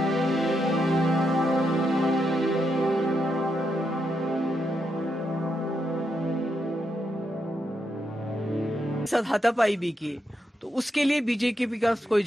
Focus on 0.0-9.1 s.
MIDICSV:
0, 0, Header, 1, 2, 480
1, 0, Start_track
1, 0, Key_signature, 0, "minor"
1, 0, Tempo, 500000
1, 8699, End_track
2, 0, Start_track
2, 0, Title_t, "Ambient pad"
2, 0, Program_c, 0, 92
2, 0, Note_on_c, 0, 52, 70
2, 0, Note_on_c, 0, 55, 65
2, 0, Note_on_c, 0, 57, 74
2, 0, Note_on_c, 0, 60, 79
2, 0, Note_on_c, 0, 67, 62
2, 6028, Note_on_c, 0, 45, 81
2, 6034, Note_off_c, 0, 60, 0
2, 6039, Note_off_c, 0, 52, 0
2, 6041, Note_off_c, 0, 67, 0
2, 6655, Note_on_c, 0, 50, 76
2, 7454, Note_on_c, 0, 59, 77
2, 8212, Note_on_c, 0, 66, 82
2, 8699, Note_off_c, 0, 45, 0
2, 8699, Note_off_c, 0, 50, 0
2, 8699, Note_off_c, 0, 55, 0
2, 8699, Note_off_c, 0, 57, 0
2, 8699, Note_off_c, 0, 59, 0
2, 8699, Note_off_c, 0, 66, 0
2, 8699, End_track
0, 0, End_of_file